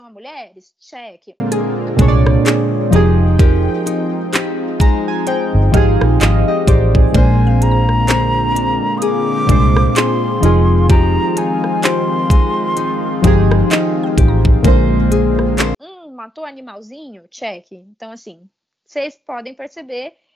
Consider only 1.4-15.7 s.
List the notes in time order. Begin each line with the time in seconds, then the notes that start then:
Already playing: A#2 D3 G#3 A#3 C4 D4 F4 G#4 C5
1.52 G#4, closed hi-hat
1.97 C2 A#2 G#3 D4, kick, closed hi-hat
2.02 C#5
2.08 D5
2.26 cross-stick
2.45 G#4, clap, closed hi-hat
2.91 F1 F3 C4 D#4 G4 G5, closed hi-hat
2.96 G#4
3.39 F3 G4 A#4, kick, closed hi-hat
3.86 D#4, closed hi-hat
4.33 G4, clap, closed hi-hat
4.80 G#3 F4 A#5, kick, closed hi-hat
5.08 G#5
5.27 D#4 C5 G5, closed hi-hat
5.55 G1
5.72 G#1 F3 G#3 D#4 G4 F5, kick, closed hi-hat
5.77 G#4
6.01 A#1, cross-stick
6.21 G#1 D#4 G#4 D#5 F5, clap, closed hi-hat
6.48 G4 D#5
6.67 A1 D#4 G4 C5 D5, kick, closed hi-hat
6.95 C4 G#4, kick
7.12 A#1 A#2 D3 G#3 A#3 D4 C5 D5 G#5, kick, closed hi-hat
7.17 C5
7.47 F5
7.61 G#4 A#5, closed hi-hat
7.71 A#5
7.89 cross-stick
8.08 C5, clap, closed hi-hat
8.55 D4, closed hi-hat
8.98 D#6
9.02 G#4 D6, closed hi-hat
9.47 C2 A#2 G#3 D4, kick, closed hi-hat
9.52 C5
9.76 cross-stick
9.96 G#4 C6, clap, closed hi-hat
10.41 F1 D#3 F3 D#4 F4, closed hi-hat
10.45 G#4
10.90 F3 G4 A#5, kick, closed hi-hat
11.37 D#4 G#5, closed hi-hat
11.64 cross-stick
11.83 G4 C5 C6, clap, closed hi-hat
12.30 G#3, kick, closed hi-hat
12.77 D#4, closed hi-hat
13.22 G1 F3 G#3 D#4 G4, kick, closed hi-hat
13.27 G#4
13.52 cross-stick
13.71 D#4 D#5, clap, closed hi-hat
14.03 G5
14.18 A1 G4, kick, closed hi-hat
14.28 A#5
14.45 kick
14.63 A#1 A#2 D3 G#3 A#3 C5, kick, closed hi-hat
14.68 C5
15.11 G#4, closed hi-hat
15.39 cross-stick
15.58 C5, clap, closed hi-hat